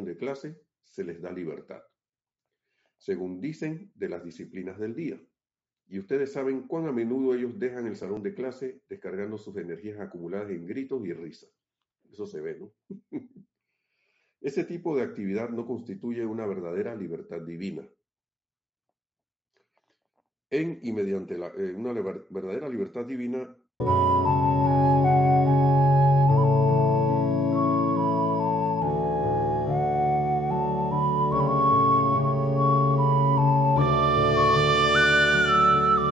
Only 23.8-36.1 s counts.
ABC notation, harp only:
X:1
M:3/4
L:1/8
Q:1/4=74
K:Dlyd
V:1 name="Harp" clef=bass
F,, C, G, C C,2 | A,, E, C E E,2 | D,, A,, D,2 F, D, | C,, A,, C,2 C C, |
D,, A,, D,2 F, D, |]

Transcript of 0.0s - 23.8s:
de clase? Se les da libertad. Según dicen, de las disciplinas del día. Y ustedes saben cuán a menudo ellos dejan el salón de clase descargando sus energías acumuladas en gritos y risas. Eso se ve, ¿no? Ese tipo de actividad no constituye una verdadera libertad divina. En y mediante la, eh, una verdadera libertad divina